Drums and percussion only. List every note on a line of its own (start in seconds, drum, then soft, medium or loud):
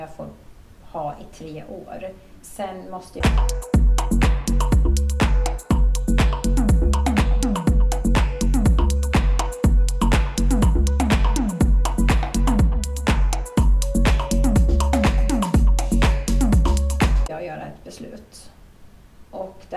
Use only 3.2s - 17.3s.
3.25 kick loud
3.25 clap medium
3.25 cabasa soft
3.38 percussion blips medium
3.49 closed hi-hat medium
3.62 cabasa soft
3.74 kick loud
3.74 cabasa soft
3.98 closed hi-hat medium
3.98 percussion blips medium
3.98 cabasa soft
3.98 percussion blips medium
4.11 cabasa soft
4.23 kick loud
4.23 clap medium
4.23 cabasa soft
4.48 closed hi-hat medium
4.48 cabasa soft
4.60 closed hi-hat soft
4.60 percussion blips medium
4.60 cabasa soft
4.72 kick loud
4.72 cabasa soft
4.97 closed hi-hat medium
4.97 cabasa soft
5.10 closed hi-hat soft
5.10 cabasa soft
5.21 kick loud
5.21 clap medium
5.21 percussion blips medium
5.21 cabasa soft
5.46 closed hi-hat medium
5.46 percussion blips medium
5.59 cabasa soft
5.71 kick loud
5.71 percussion blips medium
5.71 cabasa soft
5.95 closed hi-hat medium
5.95 cabasa soft
6.08 cabasa soft
6.20 kick loud
6.20 clap medium
6.20 cabasa soft
6.33 percussion blips medium
6.44 closed hi-hat medium
6.44 cabasa soft
6.57 closed hi-hat soft
6.57 mid tom medium
6.57 cabasa soft
6.69 kick loud
6.69 cabasa soft
6.93 closed hi-hat medium
6.93 percussion blips medium
7.06 closed hi-hat soft
7.06 mid tom medium
7.06 cabasa soft
7.06 percussion blips medium
7.18 kick loud
7.18 clap medium
7.18 cabasa soft
7.43 closed hi-hat medium
7.43 mid tom medium
7.56 percussion blips medium
7.56 cabasa soft
7.67 kick loud
7.67 cabasa soft
7.92 closed hi-hat medium
7.92 cabasa soft
7.92 percussion blips soft
8.05 cabasa soft
8.16 kick loud
8.16 clap medium
8.16 percussion blips medium
8.16 cabasa soft
8.41 closed hi-hat medium
8.41 cabasa soft
8.54 closed hi-hat soft
8.54 mid tom medium
8.54 cabasa soft
8.66 kick loud
8.66 cabasa soft
8.79 percussion blips medium
8.90 closed hi-hat medium
8.90 cabasa soft
9.03 closed hi-hat soft
9.03 cabasa soft
9.15 kick loud
9.15 clap medium
9.15 cabasa soft
9.39 closed hi-hat medium
9.39 percussion blips medium
9.52 cabasa soft
9.64 kick loud
9.64 cabasa medium
9.89 closed hi-hat medium
9.89 cabasa soft
10.01 percussion blips medium
10.01 cabasa soft
10.13 kick loud
10.13 clap medium
10.13 cabasa soft
10.38 closed hi-hat medium
10.38 cabasa soft
10.51 closed hi-hat soft
10.51 mid tom medium
10.51 cabasa soft
10.62 kick loud
10.62 percussion blips medium
10.62 cabasa medium
10.87 closed hi-hat medium
11.00 closed hi-hat soft
11.00 mid tom medium
11.00 cabasa soft
11.00 percussion blips medium
11.12 kick loud
11.12 clap medium
11.12 cabasa medium
11.24 percussion blips medium
11.36 closed hi-hat medium
11.36 mid tom medium
11.49 cabasa soft
11.61 kick loud
11.61 cabasa medium
11.85 closed hi-hat medium
11.85 percussion blips medium
11.85 cabasa soft
11.85 percussion blips soft
11.98 cabasa soft
12.10 kick loud
12.10 clap medium
12.10 cabasa medium
12.23 percussion blips medium
12.34 closed hi-hat medium
12.34 cabasa soft
12.47 closed hi-hat soft
12.47 mid tom medium
12.47 percussion blips medium
12.47 cabasa soft
12.47 percussion blips soft
12.59 kick loud
12.59 cabasa medium
12.84 closed hi-hat medium
12.84 cabasa soft
12.97 closed hi-hat soft
12.97 cabasa soft
13.08 kick loud
13.08 clap medium
13.08 percussion blips medium
13.08 cabasa medium
13.33 closed hi-hat medium
13.33 percussion blips medium
13.46 cabasa soft
13.57 kick loud
13.57 closed hi-hat medium
13.57 percussion blips medium
13.57 cabasa medium
13.82 closed hi-hat medium
13.82 cabasa soft
13.95 cabasa soft
14.06 kick loud
14.06 snare loud
14.06 clap medium
14.06 closed hi-hat medium
14.06 cabasa medium
14.19 closed hi-hat soft
14.19 percussion blips medium
14.31 closed hi-hat medium
14.31 cabasa soft
14.44 closed hi-hat soft
14.44 mid tom medium
14.44 cabasa soft
14.56 kick loud
14.56 closed hi-hat medium
14.56 cabasa medium
14.68 snare soft
14.80 closed hi-hat medium
14.80 percussion blips medium
14.93 snare soft
14.93 closed hi-hat soft
14.93 mid tom medium
14.93 cabasa soft
14.93 percussion blips medium
15.04 kick loud
15.04 snare loud
15.04 clap medium
15.04 closed hi-hat medium
15.04 cabasa medium
15.18 closed hi-hat soft
15.30 closed hi-hat medium
15.30 mid tom medium
15.42 snare soft
15.42 percussion blips medium
15.42 cabasa soft
15.54 kick loud
15.54 closed hi-hat medium
15.54 cabasa medium
15.79 closed hi-hat medium
15.79 open hi-hat medium
15.79 cabasa soft
15.79 percussion blips medium
15.92 cabasa soft
16.03 kick loud
16.03 snare loud
16.03 clap medium
16.03 closed hi-hat medium
16.03 percussion blips medium
16.03 cabasa medium
16.28 snare loud
16.28 closed hi-hat medium
16.28 cabasa soft
16.41 closed hi-hat soft
16.41 mid tom medium
16.41 cabasa soft
16.53 kick loud
16.53 closed hi-hat medium
16.53 cabasa medium
16.65 snare medium
16.65 closed hi-hat medium
16.65 percussion blips medium
16.77 closed hi-hat soft
16.77 closed hi-hat medium
16.77 cabasa soft
16.90 closed hi-hat soft
16.90 closed hi-hat medium
16.90 cabasa soft
17.02 kick loud
17.02 snare loud
17.02 clap medium
17.02 closed hi-hat medium
17.02 cabasa medium
17.14 snare soft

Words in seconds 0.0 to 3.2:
jag får ha i tre år. Sen måste